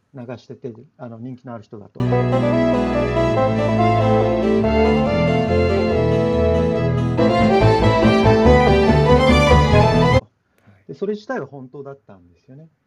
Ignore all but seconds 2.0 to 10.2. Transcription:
Already playing: B1 B2
2.10 B3 G#4 B4 E5
2.32 G#3 C4 D4 E4 C5
2.42 D4 D5
2.52 E4 E5
2.73 G#3 B3 D4 E4 B4
2.95 D4 D5
3.16 G#3 D4 E4 E5
3.36 A1 A2 C4 A4 C5
3.58 A3 C4 D4 E4 D5
3.69 E4 E5
3.78 F4 F5
4.00 A3 C4 E4 C5
4.22 F3 F4
4.42 G3 A3 C4 E4 G4
4.63 D2 A3 A4 F5
4.85 A3 B3 D4 F4 B4
4.96 C4 C5
5.06 E1 E2 D4 A4 D5 F5
5.27 A3 D4 F4 A4
5.48 F1 F2 F3 F4 A4 F5
5.69 G3 A3 D4 F4 G4
5.80 F3 F4
5.90 E1 E2 E3 E4 A4 E5
6.11 A3 B3 E4
6.33 E2 E3
6.54 A3 B3 E4
6.76 E1 E2 G#4 E5
6.97 G#3 B3 E4
7.18 A1 A2 E3 C4 E4 E5
7.29 F3 F4 F5
7.39 A1 A2 C4
7.50 G3 G4 G5
7.61 A1 A2 A3 C4 E4 A4 A5
7.82 A1 A2 E3 C4 E4 E5
8.03 A1 A2 G3 C4 E4 G4 G5
8.23 A1 A2 A3 C4 A4 A5
8.45 D2 B3 B4 B5
8.66 D2 G3 B3 G4 G5
8.87 D2 A3 B3 D4 F4 A4 A5
9.07 D2 B3 B4 B5
9.17 C4 C5 C6
9.28 D2 B3 D4 F4 D5 D6
9.50 D2 B3 B4 B5
9.70 E1 E2 G#3 B3 G#4 G#5
9.81 A3 A4 A5
9.92 E1 E2 B3
10.03 B3 B4 B5
10.13 E1 E2 B3 C4 E4 C5 C6

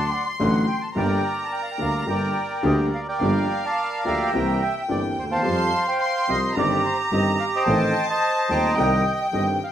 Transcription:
Already playing: D5 F#5 A5 C6
0.09 G5
0.14 F#5
0.26 D5
0.39 A1 A2 D3 F#3 A3 F#4 F#5
0.67 G5
0.82 A5
0.94 G1 G2 D3 G3 A#3 G4 A#4 D5 G5 A#5
1.44 A5
1.52 G5
1.62 F5
1.71 G5
1.78 D2 D3 G3 A#3 G4 F5
2.06 G1 G2 D3 G3 A#3 G4 D5 G5
2.10 A#4
2.63 D2 D3 G3 A#3 G4 D#5
2.94 F5
3.09 A#4 D5 G5
3.20 G1 G2 F3 A#3 D4 G4 F5
3.65 D5 F5 A5
4.04 D2 D3 F3 A#3 D4 G4 E5 G5 A#5
4.32 C2 C3 E3 A#3 C4 G4 G5
4.62 G5
4.77 E5
4.88 G1 G2 E3 A#3 C4 G4 D5
5.18 D#2 C5
5.23 D2
5.30 D#2 C5 F5 A5
5.36 E2
5.42 F2 F3 G3 C4 G4 C6
5.88 C5 G5
5.99 C6
6.28 C2 C3 F3 G3 C4 G4 D#5
6.54 G1 G2 D#3 G3 C4 G4 A#5
6.58 G4 D5
6.86 C5
7.11 G1 G2 D#3 G3 C4 G4 D#5
7.40 F5
7.56 C5 D#5 G5
7.65 A1 A2 D#3 A3 C4 A4 A5
8.10 C5 D#5 A5
8.49 D#1 D#2 D#3 A3 C4 A4 D#5 G5 A#5
8.76 C2 C3 D#3 G3 C4 G4 G5
9.08 G5
9.21 D#5
9.32 G1 G2 D#3 G3 C4 G4 D#5
9.64 F5

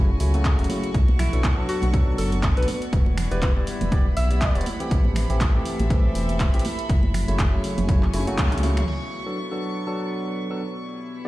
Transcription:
Already playing: F#1 C#4 F#4 A4 E5 F#5 G#5 C#6
0.20 C#2 C#3 F#3 A3 E4, open hi-hat
0.34 C#3 F#3 A3 F#4, closed hi-hat, high conga
0.45 kick, clap, closed hi-hat
0.59 F#1, closed hi-hat
0.64 closed hi-hat
0.70 C#3 F#3 A3 E4, open hi-hat, high conga
0.84 closed hi-hat
0.94 B1 B3 D5 F#5, kick, closed hi-hat
1.08 high conga
1.19 E4, finger snap, open hi-hat, low conga
1.33 B1 F#3 B3 D4 A4, closed hi-hat
1.44 kick, clap, closed hi-hat, high conga
1.58 F#3 B3 D4 A4
1.69 F#4, open hi-hat
1.82 B1 F#4, closed hi-hat, high conga
1.94 F#3 B3 D4 A4, kick, closed hi-hat
2.18 F#1 A4, open hi-hat
2.32 closed hi-hat, high conga
2.43 kick, clap, closed hi-hat
2.57 B1 F#3 B3 D4 A4 B4, closed hi-hat
2.63 closed hi-hat
2.68 open hi-hat, high conga
2.82 closed hi-hat
2.93 E1 G3 E4 E5, kick, closed hi-hat
3.06 high conga
3.17 finger snap, open hi-hat, low conga
3.31 E1 B3 E4 G4 B4 D5, closed hi-hat
3.42 B4, kick, clap, closed hi-hat, high conga
3.56 B3 E4 G4 D5
3.67 B5, open hi-hat
3.81 E1 F#5, closed hi-hat, high conga, low conga
3.92 B3 E4 G4 D5, kick, closed hi-hat
4.17 B1 E5, open hi-hat
4.31 B3 E4 G4 D5, closed hi-hat, high conga
4.41 kick, clap, closed hi-hat
4.55 E1 B3 E4 G4 D5, closed hi-hat
4.61 closed hi-hat
4.66 open hi-hat, high conga
4.80 E3 A3 C4 G4, closed hi-hat
4.91 A1 A3 G4 A4 C5 E5, kick, closed hi-hat
5.05 high conga
5.12 E5, finger snap, open hi-hat, low conga
5.30 A1 E3 A3 C4 G4, closed hi-hat
5.41 kick, clap, closed hi-hat, high conga
5.55 E3 A3 C4 G4
5.66 open hi-hat
5.79 A1 B5, closed hi-hat, high conga
5.90 E3 A3 C4 G4, kick, closed hi-hat
6.15 E1, open hi-hat
6.29 closed hi-hat, high conga
6.40 kick, clap, closed hi-hat
6.54 A1 E3 A3 C4 G4, closed hi-hat
6.59 closed hi-hat
6.65 open hi-hat, high conga
6.79 closed hi-hat
6.89 F#1 F#4 C#5 E5, kick, closed hi-hat
7.03 high conga
7.14 finger snap, open hi-hat, low conga
7.27 F#1 C#3 F#3 A3 E4 C#6, closed hi-hat
7.39 kick, clap, closed hi-hat, high conga
7.53 C#3 F#3 A3 E4
7.64 open hi-hat
7.78 F#1 G#5, closed hi-hat, high conga, low conga
7.89 C#3 F#3 A3 E4, kick, closed hi-hat
8.03 clap
8.13 F#1 C#3 F#3 A3 E4, open hi-hat, high tom
8.27 C#3 F#3 A3 F#4, closed hi-hat, high conga
8.38 kick, clap, closed hi-hat, mid tom
8.52 C#2, closed hi-hat, mid tom
8.58 closed hi-hat
8.63 C#3 F#3 A3 E4, open hi-hat, high conga
8.77 finger snap, closed hi-hat, mid tom
8.88 B3 F#4 A4 D5 F#5, crash
9.27 F#3 B3 D4 A4
9.51 F#3 B3 D4 A4
9.87 F#3 B3 D4 A4
10.51 F#3 B3 D4 A4
10.86 E4 G4 G5
11.17 B5

